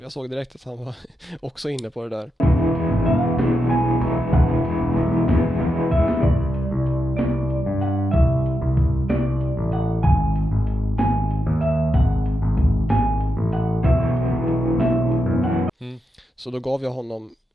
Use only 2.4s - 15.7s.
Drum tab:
RD |x-x-x-x-x-x-|x-x-x-x-x-x-|------------|------------|
HH |------------|------------|x-x-x-x-x-x-|x-x-x-x-x-x-|
SD |------o-----|------o----o|------o-----|------o-----|
BD |o-----------|o-----o---o-|o-----------|o---o-------|

RD |------------|------------|------------|
HH |x-x-x-x-x-x-|x-x-x-x-x-x-|x-x-x-x-x-x-|
SD |------o-----|------o-----|------o-----|
BD |o-----------|o---o-------|o-----------|